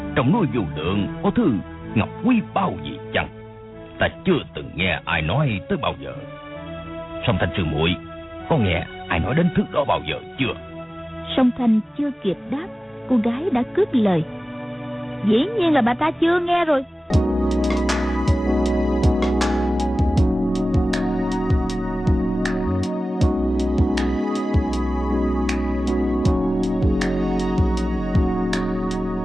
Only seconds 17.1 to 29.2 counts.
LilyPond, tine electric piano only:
\new Staff \with { instrumentName = "Tine electric piano" } { \time 4/4 \key dis \phrygian \tempo 4 = 79 << { <ais' dis''>16 r4 r16 cis''8 dis''8 fis''8 gis''8 gis''8 | r1 | r1 | r1 | } \\ { <gis b cis' dis' fis'>4~ <gis b cis' dis' fis'>16 r8 <gis b cis' dis' fis'>8 r16 <gis b cis' dis' fis'>4 r8 | <fis ais cis' dis' fis'>8 r16 <fis ais cis' dis' fis'>4~ <fis ais cis' dis' fis'>16 r8 <fis ais cis' dis' fis'>4 r8 | <gis b cis' dis' fis'>8 r16 <gis b cis' dis' fis'>4~ <gis b cis' dis' fis'>16 r8 <gis b cis' dis' fis'>8. r16 <gis b cis' dis' fis'>16 r16 | <fis ais cis' dis' fis'>8 r16 <fis ais cis' dis' gis'>4~ <fis ais cis' dis' gis'>16 r8 <fis ais cis' dis' fis'>4 r8 | } >> }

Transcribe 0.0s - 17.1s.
trong núi vô lượng Có thứ ngọc quý bao gì chăng? Ta chưa từng nghe ai nói tới bao giờ. Song Thanh Sư muội Có nghe ai nói đến thứ đó bao giờ chưa? Song Thanh chưa kịp đáp Cô gái đã cướp lời. Dĩ nhiên là bà ta chưa nghe rồi.